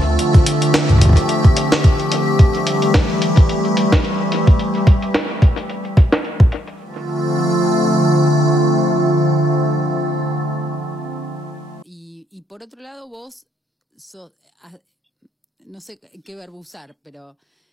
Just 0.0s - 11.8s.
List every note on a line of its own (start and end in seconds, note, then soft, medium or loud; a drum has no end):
0.00 0.17 D2 medium
0.00 2.35 D3 medium
0.00 2.35 F3 medium
0.00 2.35 A3 medium
0.00 4.55 C4 medium
0.00 0.17 F4 medium
0.19 4.55 G4 medium
0.19 closed hi-hat medium
0.34 kick loud
0.34 closed hi-hat soft
0.46 closed hi-hat loud
0.62 closed hi-hat medium
0.74 snare loud
0.74 closed hi-hat medium
0.89 kick soft
0.89 closed hi-hat soft
0.92 kick medium
0.95 kick medium
0.99 kick medium
0.99 closed hi-hat medium
1.02 kick medium
1.05 kick medium
1.09 kick medium
1.13 kick loud
1.13 closed hi-hat medium
1.29 closed hi-hat medium
1.44 kick loud
1.44 closed hi-hat soft
1.57 closed hi-hat medium
1.72 snare loud
1.72 closed hi-hat soft
1.84 kick loud
1.84 closed hi-hat medium
2.00 closed hi-hat soft
2.12 closed hi-hat medium
2.39 4.57 E3 medium
2.39 4.57 G3 medium
2.39 4.57 A3 medium
2.39 kick loud
2.39 closed hi-hat medium
2.55 closed hi-hat soft
2.67 closed hi-hat medium
2.82 closed hi-hat medium
2.94 kick loud
2.94 snare loud
2.94 closed hi-hat medium
3.10 closed hi-hat soft
3.22 closed hi-hat medium
3.37 kick loud
3.37 closed hi-hat medium
3.49 closed hi-hat medium
3.65 closed hi-hat soft
3.77 closed hi-hat medium
3.92 kick loud
3.92 snare loud
3.92 closed hi-hat medium
4.04 closed hi-hat medium
4.32 closed hi-hat medium
4.47 kick loud
4.47 closed hi-hat medium
4.59 closed hi-hat medium
4.75 closed hi-hat soft
4.87 kick loud
4.87 closed hi-hat medium
5.02 closed hi-hat medium
5.14 snare loud
5.14 closed hi-hat medium
5.30 closed hi-hat soft
5.42 kick loud
5.42 closed hi-hat medium
5.57 closed hi-hat medium
5.70 closed hi-hat soft
5.85 closed hi-hat soft
5.97 kick loud
5.97 closed hi-hat medium
6.12 snare loud
6.12 closed hi-hat soft
6.25 closed hi-hat soft
6.40 kick loud
6.40 closed hi-hat soft
6.52 closed hi-hat medium
6.67 closed hi-hat soft
6.80 9.76 D3 medium
6.80 9.76 F3 medium
6.80 9.76 A3 medium
6.80 9.76 C4 medium
6.80 9.76 F4 medium